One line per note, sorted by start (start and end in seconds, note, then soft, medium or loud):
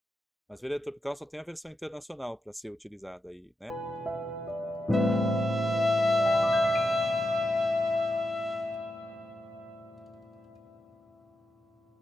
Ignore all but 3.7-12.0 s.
3.70 4.86 E2 medium
3.70 4.87 E3 soft
3.70 4.89 G#3 soft
3.70 4.90 D4 soft
3.70 4.89 B4 medium
3.70 4.44 G#5 soft
3.70 3.90 B5 soft
4.06 4.71 E5 soft
4.47 5.14 D5 soft
4.88 8.68 A2 medium
4.88 8.69 E3 soft
4.88 8.69 G3 soft
4.88 8.70 C4 soft
4.88 8.71 B4 medium
4.93 8.69 E5 medium
6.18 9.94 D5 soft
6.26 10.02 G5 soft
6.34 10.09 B5 soft
6.43 10.19 D6 soft
6.53 10.29 G6 soft
6.63 10.39 B6 soft
6.75 10.51 D7 soft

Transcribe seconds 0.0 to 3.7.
Mas Vereda Tropical só tem a versão internacional para ser utilizada aí, né?